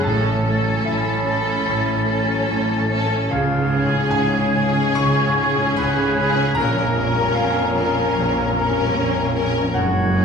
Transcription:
Already playing: harp C#4 C#5
0.02 double bass section A1, cello section A2, grand piano A2 A5, harp A2, french horn section A3 C#4, clarinet C#4, viola section C#4, oboe A4, flute section A6
0.06 violin section C#4 A4
0.33 grand piano E3
0.46 violin section C#4 A4, viola section C#4, harp C#5
0.59 grand piano F#3
0.84 double bass section A1, cello section A2, grand piano E3 E5, harp C#4, oboe E4
1.15 grand piano C#4
1.26 viola section C#4, violin section C#4 A4, harp C#5
1.41 grand piano A4
1.67 double bass section A1, cello section A2, grand piano A2, harp E3
1.96 grand piano E3
2.08 viola section C#4, violin section C#4 A4, harp C#5
2.23 grand piano F#3
2.50 double bass section A1, cello section A2, grand piano E3, harp C#4
2.77 grand piano C#4
2.89 viola section C#4, violin section C#4 A4, harp C#5
3.06 grand piano A4
3.29 double bass section C#2, grand piano C#2 F5, cello section C#3, harp C#3, french horn section G#3 C#4, clarinet C#4, oboe F4, flute section G#6
3.58 grand piano G#2
3.70 violin section C#4 G#4, viola section C#4, harp C#5
3.85 grand piano A2
4.10 double bass section C#2, grand piano G#2 G#5, cello section C#3, oboe G#4
4.42 grand piano C#4
4.54 violin section C#4 G#4, viola section C#4, harp C#5
4.70 grand piano G#4
4.95 double bass section C#2, cello section C#3, harp G#3, oboe C#5, grand piano C#6
5.00 grand piano C#2
5.28 grand piano G#2
5.37 viola section C#4, violin section C#4 G#4, harp C#5
5.54 grand piano A2
5.76 double bass section C#2, grand piano G#2 B5, cello section C#3, harp C#4, oboe B4
6.06 grand piano C#4
6.17 violin section C#4 G#4, viola section C#4, harp C#5
6.31 grand piano G#4
6.55 grand piano A#1 A#5, double bass section A#1, harp A#2, cello section A#2, clarinet C#4, viola section C#4, violin section C#4 A#4, french horn section C#4, oboe A#4, flute section A#5
6.59 french horn section A#3
6.85 grand piano F2
6.95 violin section C#4 A#4, viola section C#4, harp C#5
7.11 grand piano G2
7.35 double bass section A#1, grand piano F2 F5, cello section A#2, harp C#4, oboe F4
7.63 grand piano C#4
7.76 violin section C#4 A#4, viola section C#4, harp C#5
7.90 grand piano A#4
8.14 double bass section A#1, cello section A#2, harp F3
8.19 grand piano A#1
8.44 grand piano F2
8.54 viola section C#4, violin section C#4 A#4
8.70 grand piano G2
8.95 double bass section A#1, grand piano F2, cello section A#2, harp C#4
9.21 grand piano C#4
9.35 viola section C#4, violin section C#4 A#4, harp C#5
9.49 grand piano A#4
9.74 double bass section F#1, cello section F#2, harp F#2, grand piano F#2 F#5, french horn section G#3 C#4, clarinet C#4, oboe F#4, flute section G#6
10.03 grand piano C#3
10.15 violin section C#4 G#4, viola section C#4, harp C#5

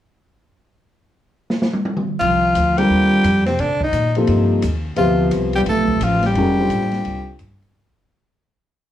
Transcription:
1.50 snare
1.62 snare
1.73 high tom
1.85 high tom
1.97 mid tom
2.19 upright bass C2, bass clarinet F3, tenor saxophone F4, ride
2.55 upright bass D2, hi-hat pedal, ride
2.77 grand piano D3 G3 C4 F4 A#4, bass clarinet G3, tenor saxophone G4, ride
2.90 upright bass D#2
3.24 upright bass F2, hi-hat pedal, ride
3.46 bass clarinet C3, tenor saxophone C4, snare, ride
3.59 upright bass C3, bass clarinet D3, tenor saxophone D4, ride
3.81 bass clarinet D#3, tenor saxophone D#4, kick
3.92 upright bass A#2, hi-hat pedal, ride
4.15 grand piano C3 F3 A#3 D#4 A4, ride
4.27 upright bass G2, ride
4.62 upright bass D#2, hi-hat pedal, ride
4.96 upright bass D2, grand piano C3 F3 B3 G4 E5, bass clarinet F3, tenor saxophone F4, ride
5.31 upright bass C2, hi-hat pedal, ride
5.53 tenor saxophone G4, ride
5.57 bass clarinet G3
5.66 upright bass B1, bass clarinet A3, tenor saxophone A4, ride
5.88 kick
5.99 upright bass A1, hi-hat pedal, ride
6.03 bass clarinet F3, tenor saxophone F4
6.22 bass clarinet G3, tenor saxophone G4, snare, ride
6.35 upright bass F1, grand piano D#3 G#3 C#4 F#4 A#4, ride
6.59 grand piano D3 G3 C4 F4 A4
6.69 upright bass A1, hi-hat pedal, ride
6.81 snare
6.91 snare, ride
7.05 upright bass C2, ride
7.39 upright bass G2, hi-hat pedal, ride
7.62 ride

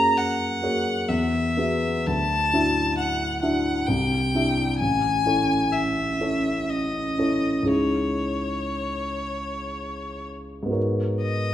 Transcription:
Already playing: grand piano F#2 A#3 F#4 G#4 C#5, violin A#5
0.18 violin F#5
0.62 grand piano A#3 F#4 G#4 C#5
1.09 grand piano E2, violin E5
1.57 grand piano B3 F#4 G#4 E5
2.07 grand piano D2, violin A5
2.53 grand piano D4 E4 F#4 E5
2.98 violin F#5
3.42 grand piano D4 E4 F#4 E5, violin F#5
3.87 grand piano C2, violin G5
4.35 grand piano D4 E4 G4 E5
4.79 grand piano A1, violin G#5
5.26 grand piano C#4 E4 A4 C#5
5.72 violin E5
6.20 grand piano C#4 E4 A4 C#5
6.70 violin D#5
7.18 grand piano C#4 E4 A4 C#5
7.63 grand piano C#2 D#4 E4 G#4
7.67 grand piano C#5, violin C#5
10.63 grand piano G#2 B3
10.68 grand piano F#4 A#4
10.73 grand piano C#5
11.22 violin D#5

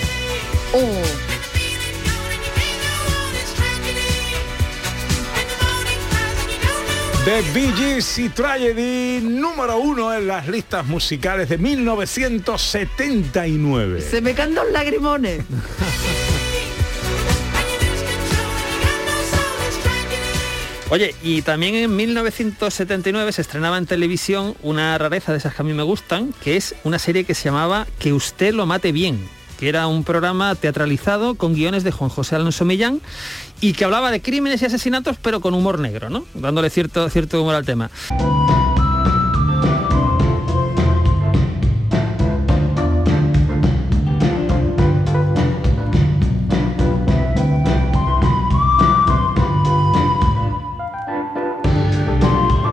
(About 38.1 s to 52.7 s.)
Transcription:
Already playing: flute G5
38.19 picked electric bass D2, reed electric piano C4 E4 B4, flute B5, closed hi-hat
38.48 picked electric bass C2, clean electric guitar C4 E4 B4, snare, closed hi-hat
38.76 picked electric bass C2, flute E6, kick, closed hi-hat
38.91 clean electric guitar C4 E4 B4
39.05 picked electric bass B1, kick, snare, closed hi-hat
39.34 picked electric bass D2, flute D6, kick, closed hi-hat
39.48 clean electric guitar C4 A4
39.62 clean electric guitar B3 C4 E4 G4 B4, snare, closed hi-hat
39.76 clean electric guitar G3 E4
39.90 picked electric bass C2, reed electric piano C4 E4 B4, clean electric guitar C4 D4 E4 B4, flute C6, kick, snare, closed hi-hat
40.05 picked electric bass E1, clean electric guitar E3 C4
40.19 picked electric bass F1, reed electric piano E4 F4 A4, flute C6, kick, snare, closed hi-hat
40.48 picked electric bass F1, reed electric piano E4 F4 B4, closed hi-hat
40.55 reed electric piano C5
40.77 picked electric bass E1, clean electric guitar E4 A4 C5, snare, closed hi-hat
41.05 picked electric bass G1, kick, closed hi-hat
41.20 clean electric guitar E4 A4 C5
41.34 picked electric bass F1, kick, snare, closed hi-hat
41.63 picked electric bass A1, kick, closed hi-hat
41.91 clean electric guitar E4 A4 C5, snare, closed hi-hat
42.19 picked electric bass C#2, reed electric piano E4 F4 B4, clean electric guitar E4 A4 C5, kick, snare, closed hi-hat
42.48 picked electric bass D2, reed electric piano D4 F4 C5, kick, snare, closed hi-hat
42.77 picked electric bass E2, reed electric piano D4 F4 D5, closed hi-hat
43.05 picked electric bass D2, clean electric guitar F4 A4 C5, snare, closed hi-hat
43.34 kick, closed hi-hat
43.49 picked electric bass D2, clean electric guitar F4 A4 C5
43.63 picked electric bass C2, kick, snare, closed hi-hat
43.92 picked electric bass D2, kick, closed hi-hat
44.07 clean electric guitar B3 G4
44.20 clean electric guitar A3 F4 A4 C5, snare, closed hi-hat
44.35 clean electric guitar F3 D4
44.49 picked electric bass C2, reed electric piano D4 F4 C5, clean electric guitar F4 A4 C5, kick, snare, closed hi-hat
44.64 picked electric bass F#1
44.78 picked electric bass G1, reed electric piano F4 G4 B4, kick, snare, closed hi-hat
45.06 picked electric bass G1, reed electric piano F4 G4 A4, closed hi-hat
45.15 reed electric piano B4
45.35 picked electric bass F1, clean electric guitar D4 F4 B4, snare, closed hi-hat
45.64 picked electric bass A1, kick, closed hi-hat
45.78 clean electric guitar D4 F4 B4
45.93 picked electric bass G1, kick, snare, closed hi-hat
46.21 picked electric bass B1, kick, closed hi-hat
46.49 clean electric guitar D4 F4 B4, snare, closed hi-hat
46.78 picked electric bass B1, clean electric guitar D4 F4 B4, reed electric piano F4 G4 B4, kick, snare, closed hi-hat
47.07 picked electric bass C2, reed electric piano C4 E4 B4, flute E5, kick, snare, closed hi-hat
47.35 picked electric bass D2, reed electric piano C4 E4 B4, flute G5, closed hi-hat
47.64 picked electric bass C2, clean electric guitar E4 G4 B4, snare, closed hi-hat
47.93 picked electric bass C2, flute C6, kick, closed hi-hat
48.07 clean electric guitar E4 G4 B4
48.22 picked electric bass B1, flute B5, kick, snare, closed hi-hat
48.50 picked electric bass C2, flute D6, kick, closed hi-hat
48.78 clean electric guitar E4 G4 B4, snare, closed hi-hat
49.07 picked electric bass B1, reed electric piano C4 E4 B4, clean electric guitar E4 G4 B4, flute C6, kick, closed hi-hat
49.22 picked electric bass F#1
49.36 picked electric bass G1, reed electric piano F4 G4 B4, flute B5, kick, snare, closed hi-hat
49.64 picked electric bass G1, reed electric piano F4 G4 B4, closed hi-hat
49.93 picked electric bass F1, clean electric guitar D4 F4 B4, snare, closed hi-hat
50.21 picked electric bass A1, kick, closed hi-hat
50.36 clean electric guitar D4 F4 B4
50.79 reed electric piano F5
50.94 reed electric piano G5
51.07 clean electric guitar D4 F4 B4, reed electric piano A5
51.36 clean electric guitar D4 F4 B4, reed electric piano F4 G4 B4 A5
51.64 picked electric bass G1, tonewheel organ G3 A3 D4 G4, reed electric piano D4 G4 A4, kick, snare, crash
51.92 closed hi-hat
52.07 picked electric bass C2, reed electric piano D4 G4 A4
52.21 picked electric bass B1, clean electric guitar B3 G4 A4 D5, flute C6, snare, closed hi-hat
52.35 clean electric guitar A3 F4
52.50 picked electric bass A1, clean electric guitar G3 E4, kick, closed hi-hat
52.63 clean electric guitar F3 D4 G4 A4 D5, reed electric piano D4 G4 A4, flute D6

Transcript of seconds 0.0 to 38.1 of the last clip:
Oh, The Bee Gees y Tragedy número uno en las listas musicales de 1979. se me caen dos lagrimones. Oye, y también en 1979 se estrenaba en televisión una rareza de esas que a mí me gustan, que es una serie que se llamaba Que usted lo mate bien, que era un programa teatralizado con guiones de Juan José Alonso Millán y que hablaba de crímenes y asesinatos pero con humor negro, ¿no? Dándole cierto, cierto humor al tema.